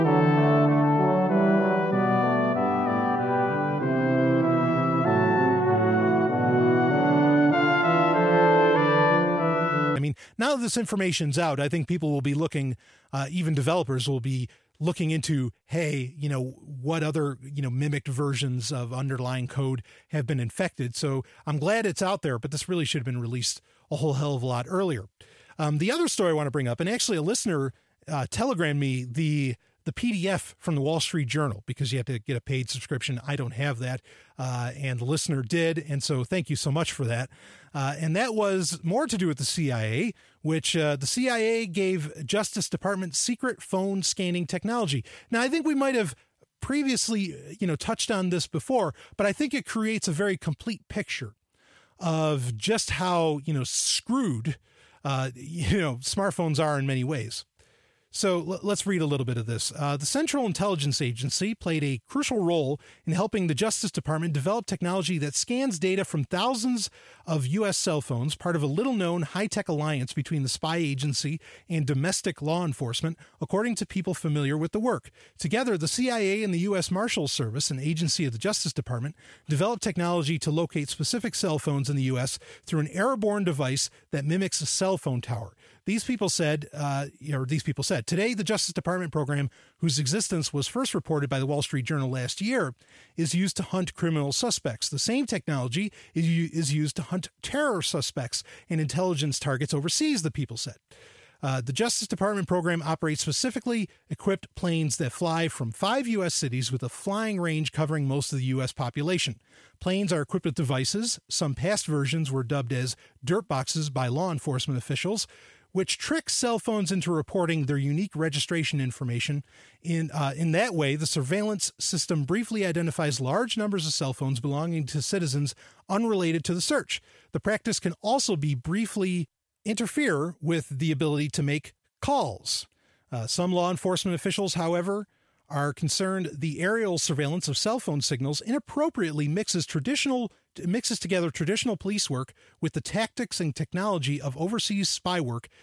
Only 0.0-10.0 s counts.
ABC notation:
X:1
M:4/4
L:1/8
Q:1/4=96
K:Gmix
V:1 name="Trumpet"
A2 A2 B2 d2 | e d B2 c2 e2 | a2 ^f2 f4 | [K:Ddor] f e c2 d z e2 |]
V:2 name="Flugelhorn"
z8 | G4 E4 | ^F4 F2 D2 | [K:Ddor] F2 A2 B z B2 |]
V:3 name="Trombone" clef=bass
^F, A, A, F, E, F, B, A, | B,2 G,2 E,4 | ^F,2 F, E, D, E, F, B, | [K:Ddor] D6- D z |]
V:4 name="Bass trombone" clef=bass
D,3 ^F, G,2 B,,2 | G,, A,, B,, D, C,2 B,, C, | A,, C, A,,2 B,,2 D,2 | [K:Ddor] D, E, F, E, D, F, E, D, |]